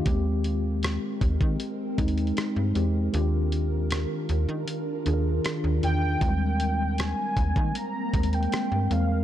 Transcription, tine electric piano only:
\new Staff \with { instrumentName = "Tine electric piano" } { \time 4/4 \key aes \lydian \tempo 4 = 78 <aes ces' c' g'>4. r4 <aes c' ees'>4 <aes c' g'>8 | <ees d' f' g'>4. r4 <ees d' f' aes' bes'>4 <ees d' f' bes'>8 | <g aes c' f'>4. r4 <aes c' bes'>4 <aes c' bes'>8 | }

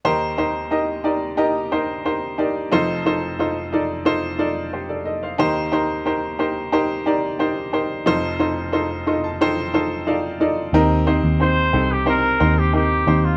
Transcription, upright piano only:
<<
  \new Staff \with { instrumentName = "Upright piano" } { \time 4/4 \key ees \lydian \tempo 4 = 90 << { r1 | r2. <g' c''>16 <a' d''>16 <a' ees''>16 <c'' f''>16~ | <c'' f''>16 r2. r8. | r4. c'''16 a''16 g''8 a''8 f''8 ees''8 |
r1 | } \\ { <ees' g' bes' c''>8 <ees' g' bes' c''>8 <ees' g' bes' ees''>8 <ees' g' bes' d''>8 <ees' g' bes' ees''>8 <ees' g' bes' c''>8 <ees' g' bes' c''>8 <ees' g' bes' d''>8 | <ees' f' a' c''>8 <ees' f' a' c''>8 <ees' f' a' c''>8 <ees' f' a' d''>8 <ees' f' a' c''>8 <ees' f' a' d''>8 r4 | <ees' g' bes' c''>8 <ees' g' bes' c''>8 <ees' g' bes' c''>8 <ees' g' bes' c''>8 <ees' g' bes' c''>8 <ees' g' bes' d''>8 <ees' g' bes' c''>8 <ees' g' bes' c''>8 | <ees' f' a' c''>8 <ees' f' a' c''>8 <ees' f' a' c''>8 <ees' f' a' ees''>8 <ees' f' a' c''>8 <ees' f' a' c''>8 <ees' f' a' d''>8 <ees' f' a' d''>8 |
<c' ees' g' bes'>8 <c' ees' g' c''>8 <c' ees' g' c''>8 <c' ees' g' a'>8 <c' ees' g' c''>8 <c' ees' g' c''>8 <c' ees' g' bes'>8 <c' ees' g' c''>8 | } >> }
  \new Staff \with { instrumentName = "Upright piano" } { \clef bass \time 4/4 \key ees \lydian <ees, ees>1 | <f,, f,>1 | <ees, ees>1 | <f,, f,>1 |
ees4. r2 r8 | }
>>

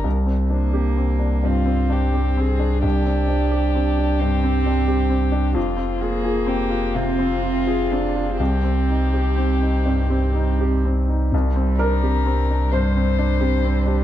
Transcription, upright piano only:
\new Staff \with { instrumentName = "Upright piano" } { \time 6/8 \key f \dorian \tempo 4. = 43 << { r2. | r2. | r2. | r2. |
r8 bes'4 c''4. | } \\ { c,16 c'16 d'16 g'16 c'16 d'16 g,16 c'16 d'16 g'16 c'16 d'16 | c,16 c'16 d'16 g'16 c'16 d'16 g,16 c'16 d'16 g'16 c'16 d'16 | f,16 c'16 f'16 aes'16 c'16 f'16 c16 c'16 f'16 aes'16 c'16 f'16 | c,16 c'16 ees'16 g'16 c'16 ees'16 g,16 c'16 ees'16 g'16 c'16 ees'16 |
c,16 c'16 d'16 g'16 c'16 d'16 g,16 c'16 d'16 g'16 c'16 d'16 | } >> }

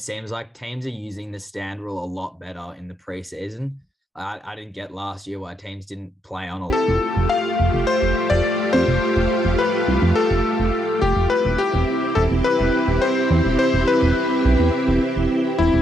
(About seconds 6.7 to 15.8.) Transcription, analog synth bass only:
\new Staff \with { instrumentName = "Analog synth bass" } { \clef bass \time 4/4 \key f \lydian \tempo 4 = 105 r16 f,,16 r16 f,,16 r8 f,,16 f,,16 r16 f,,16 r16 f,,16 r8 f,16 f,,16 | r16 f,,16 r16 f,,16 r8 c,16 f,16 r16 f,,16 r16 f,,16 r8 f,,16 f,,16 | r16 e,,16 r16 e,,16 r8 e,,16 e,,16 r16 e,,16 r16 e,,16 r8 e,16 e,,16 | r16 e,,16 r16 e,,16 r8 b,,16 e,16 r16 e,,16 r16 e,,16 r8 e,,16 e,,16 | }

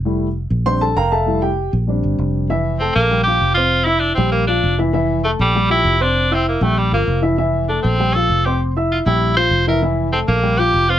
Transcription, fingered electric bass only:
\new Staff \with { instrumentName = "Fingered electric bass" } { \clef bass \time 4/4 \key f \major \tempo 4 = 197 f,,4. bes,,4. f,,4~ | f,,4. bes,,4 g,,8 f,,4~ | f,,4. bes,,4. f,,4~ | f,,4. bes,,4. f,,4~ |
f,,4. bes,,4. f,,4~ | f,,4. bes,,4 g,,8 f,,4~ | f,,4. bes,,4. f,,4~ | f,,4. bes,,4. f,,4~ |
f,,4. bes,,4. f,,4 | }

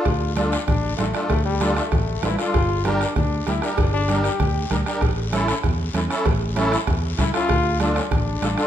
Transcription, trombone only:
\new Staff \with { instrumentName = "Trombone" } { \time 4/4 \key d \minor \tempo 4 = 194 f'4 d'4 d'4 a4 | a8 g4 a4. e'8 f'8~ | f'4 d'4 d'4 e'8.~ e'32 e'32 | d'8 d'4 g'2 r8 |
r1 | r2. e'8 f'8~ | f'4 d'8 d'2~ d'8 | }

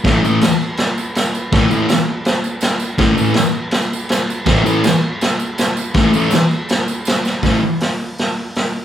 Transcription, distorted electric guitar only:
\new Staff \with { instrumentName = "Distorted electric guitar" } { \clef bass \time 4/4 \key c \major \tempo 4 = 163 <a, e a>8 <a, e a>8 r2. | <a, e a>8 <a, e a>8 r2. | <a, e a>8 <a, e a>8 r2. | <a, e a>8 <a, e a>8 r2. |
<a, e a>8 <a, e a>8 r2. | <a, e a>8 r2. r8 | }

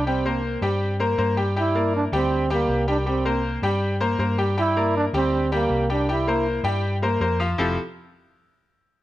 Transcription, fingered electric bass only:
\new Staff \with { instrumentName = "Fingered electric bass" } { \clef bass \time 4/4 \key c \mixolydian \tempo 4 = 159 c,4. g,4. g,4~ | g,4. d,4. c,4~ | c,4. g,4. g,4~ | g,4. d,4. c,4~ |
c,4. g,4. f,4 | f,,8 r2. r8 | }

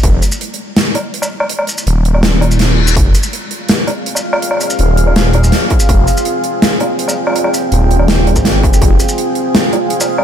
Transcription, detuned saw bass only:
\new Staff \with { instrumentName = "Detuned saw bass" } { \clef bass \time 4/4 \key f \minor \tempo 4 = 164 f,,8 r2. r8 | r4 ees,,4. ees,,4. | f,,8 r2. r8 | r4 ees,,2 r4 |
f,,8 r2. r8 | r4 ees,,4.~ ees,,16 aes,,8. f,,8 | f,,8 r2. r8 | }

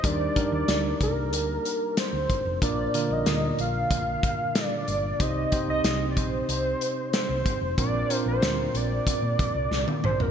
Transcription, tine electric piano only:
<<
  \new Staff \with { instrumentName = "Tine electric piano" } { \time 4/4 \key bes \mixolydian \tempo 4 = 93 <d' ees' g' bes'>8 <d' ees' g' bes'>4. r2 | <bes d' f' bes'>8 <d bes f' bes'>4. r2 | <c' ees' g' c''>8 <c' ees' g' c''>4. r2 | <c' d' f' bes'>8 <c' d' f' bes'>4. r2 | }
  \new Staff \with { instrumentName = "Tine electric piano" } { \clef bass \time 4/4 \key bes \mixolydian g4. r2 r8 | bes,4. r2 r8 | c4. r2 r8 | bes,4. r2 r8 | }
>>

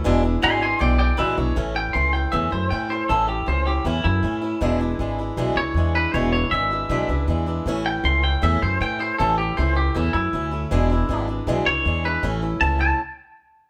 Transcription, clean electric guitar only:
\new Staff \with { instrumentName = "Clean electric guitar" } { \time 4/4 \key a \major \tempo 4 = 158 r4 <gis'' c'''>8 <gis'' c'''>8 <d'' g''>8 <d'' g''>8 <b' e''>8 cis''8 | r8 g''8 c'''8 g''8 e''8 c''8 g''8 c''8 | a'8 g'8 c''8 g'8 e'8 e'4.~ | e'4. r4 cis''4 b'8 |
cis''8 cis''8 e''2 r4 | r8 g''8 c'''8 g''8 e''8 c''8 g''8 c''8 | a'8 g'8 c''8 g'8 e'8 e'4.~ | e'4. r4 cis''4 b'8 |
r4 a''8 a''8 r2 | }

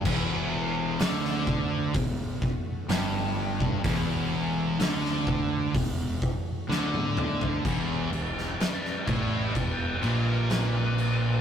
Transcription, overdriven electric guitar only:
\new Staff \with { instrumentName = "Overdriven electric guitar" } { \clef bass \time 4/4 \key e \minor \tempo 4 = 63 e,4 d4 e,8 r8 g,4 | e,4 d4 e,8 r8 d4 | e,8 e,8 r8 a,8 e,8 ais,4. | }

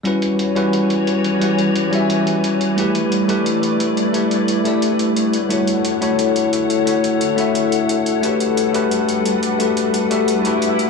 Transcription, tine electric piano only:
\new Staff \with { instrumentName = "Tine electric piano" } { \time 4/4 \key e \dorian \tempo 4 = 176 <g cis' e' fis' b'>4. <g cis' e' fis' b'>8 r2 | <g cis' e' fis' b'>4. <g cis' e' fis' e''>2~ <g cis' e' fis' e''>8 | <a d' e' g' b'>4. <a d' e' g' b'>8 r2 | <a d' e' g' b'>4. <a d' e' g' d''>2 r8 |
<a d' e' fis' cis''>4. <a d' e' fis' cis''>8 r2 | <a d' e' fis' cis''>4. <a d' e' fis' e''>2~ <a d' e' fis' e''>8 | <a d' fis' g' b'>4. <a d' fis' g' b'>8 r2 | <a d' fis' g' b'>4. <a d' fis' g' e''>4 <a d' fis' g' b'>4. | }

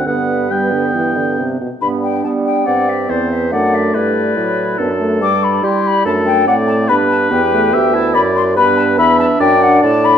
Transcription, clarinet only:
\new Staff \with { instrumentName = "Clarinet" } { \time 4/4 \key g \major \tempo 4 = 142 b4 b2~ b8 r8 | b4 b4 c'2 | d'4 e'2 d'4 | d'4 e'4 d'4 c'4 |
d'4 g'4 g'8 e'4 r8 | d'1 | }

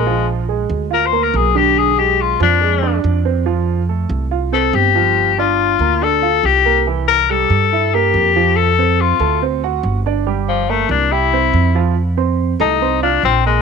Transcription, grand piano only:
\new Staff \with { instrumentName = "Grand piano" } { \time 4/4 \key g \minor \tempo 4 = 141 <f f'>4 <aes aes'>4 <f' f''>8 <bes bes'>4 <d d'>8~ | <d d'>8 <gis gis'>4 <f f'>8 <gis gis'>8 <d' d''>4 <c' c''>8 | <f f'>4 <a a'>4 <f' f''>8 <c' c''>4 <f f'>8~ | <f f'>8 <d' d''>4 <bes bes'>8 <d' d''>8 <f' f''>4 <bes bes'>8 |
<e e'>4 <g g'>4 <e' e''>8 <bes bes'>4 <f f'>8~ | <f f'>8 <c' c''>4 <a a'>8 <c' c''>8 <fis' fis''>4 <d' d''>8 | <g g'>4 <bes bes'>4 <g' g''>8 <c' c''>4 <f f'>8 | r8 <c' c'' c'''>4 <a a' a''>8 <c' c'' c'''>8 <f' f'' f'''>4 <bes bes' bes''>8 | }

